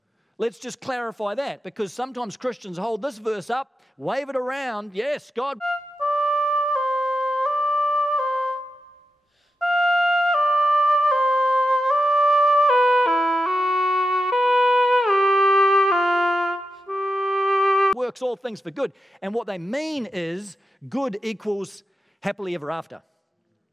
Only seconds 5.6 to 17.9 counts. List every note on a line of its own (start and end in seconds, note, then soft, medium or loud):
5.60 5.76 F5 medium
6.01 6.77 D5 medium
6.76 7.47 C5 medium
7.46 8.20 D5 medium
8.19 8.56 C5 medium
9.62 10.36 F5 loud
10.34 11.13 D5 loud
11.12 11.92 C5 medium
11.91 12.71 D5 loud
12.70 13.09 B4 loud
13.07 13.48 E4 medium
13.47 14.31 F#4 medium
14.32 15.10 B4 loud
15.09 15.93 G4 loud
15.92 16.53 F4 loud
16.89 17.93 G4 medium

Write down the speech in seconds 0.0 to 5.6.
Let's just clarify that because sometimes Christians hold this verse up, wave it around. Yes, God